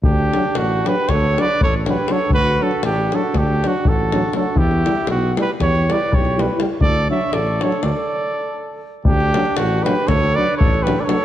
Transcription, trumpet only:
X:1
M:9/8
L:1/16
Q:3/8=80
K:D
V:1 name="Trumpet"
G4 F2 B2 c2 d2 c2 B2 c2 | B2 A2 G2 A2 G2 F2 A4 A2 | G4 F2 B2 c2 d2 c2 B2 z2 | d2 e2 d2 c2 d8 z2 |
G4 F2 B2 c2 d2 c2 B3/2 d/2 c2 |]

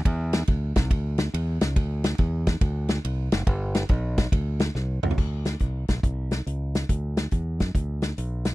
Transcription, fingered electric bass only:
X:1
M:4/4
L:1/8
Q:"Swing" 1/4=140
K:Bphr
V:1 name="Fingered electric bass" clef=bass
E,,2 D,, C,, D,,2 E,, ^C,, | D,,2 E,,2 D,,2 C,, F,,, | G,,,2 B,,,2 D,,2 C,, ^C,, | D,,2 C,, B,,, C,,2 ^C,,2 |
D,,2 E,, F,, D,,2 B,,,2 |]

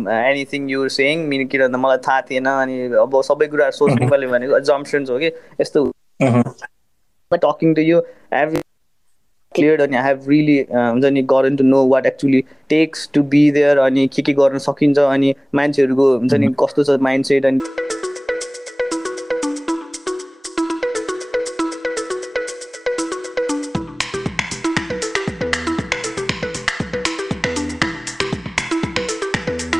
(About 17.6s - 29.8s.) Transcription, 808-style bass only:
X:1
M:4/4
L:1/16
Q:1/4=118
K:Em
V:1 name="808-style bass" clef=bass
z16 | z16 | z16 | E,,,2 z E,,,2 z E,,, z2 B,,, z3 E,,2 z |
E,,,2 z E,,,2 z E,,, z2 B,,, z3 E,,2 z | E,,,2 z E,,,2 z E,,, z2 B,,, z3 E,,2 z |]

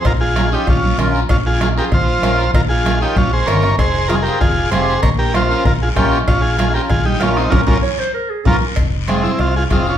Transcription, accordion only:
X:1
M:4/4
L:1/8
Q:1/4=193
K:Bbdor
V:1 name="Accordion"
z2 [DFB] [DFG] z2 [DFB] z | z2 [DFB] [DFA] z2 [DFB] z | z2 [DFB] [DFB] z2 [DFB] z | z2 [CFA] [CFA] z2 [CFG] z |
z2 [DFB] [DFB] z2 [DFB] z | z2 [DFB] [DFB] z2 [DFB] z | [DFB] [DFB] z4 [DFB] z | [K:Fm] z2 [CFA] z3 [CFA] z |]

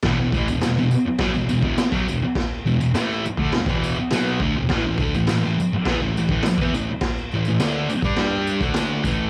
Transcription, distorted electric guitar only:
X:1
M:4/4
L:1/16
Q:1/4=103
K:Em
V:1 name="Distorted electric guitar" clef=bass
[E,,B,,] [E,,B,,] [A,,E,] [E,,B,,] [E,,B,,] [E,,B,,] z2 [B,,F,] [E,,B,,] [E,,B,,] [E,,B,,] z [B,,F,] [E,,B,,] z | z2 [E,,B,,] [E,,B,,] [A,,E,A,]2 z [D,A,] [E,,B,,] [E,,B,,E,]2 z [B,,F,B,]2 [D,A,] [E,,B,,] | [A,,E,] [A,,E,] [D,A,] [A,,E,] [A,,E,] [A,,E,] z2 [E,B,] [A,,E,] [A,,E,] [A,,E,] z [E,B,] [A,,E,] z | z2 [A,,E,] [A,,E,] [D,A,D]2 z [G,D] [G,DG]3 [D,A,D]3 [A,,E,A,]2 |]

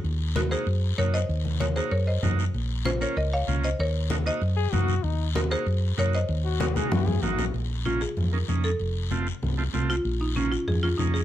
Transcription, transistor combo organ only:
X:1
M:4/4
L:1/8
Q:1/4=192
K:Ebdor
V:1 name="Transistor combo organ"
z2 [B,EG] [B,EG] z2 [B,EG] z | z2 [B,EG] [B,EG] z2 [B,EG] z | z2 [B,DF] [B,DF] z2 [B,DF] z | z2 [B,EG] [B,EG] z2 [B,EG] z |
z2 [B,EG] [B,EG] z2 [B,EG] z | z2 [B,EG] [B,EG] z2 [B,EG] z | [K:Bbm] z2 [B,DF] z2 [B,DE] [B,DE] z | z2 [=A,CF] z2 [A,CF] [A,CF] z |
z2 [B,DF] z2 [B,DF] [B,DE] z |]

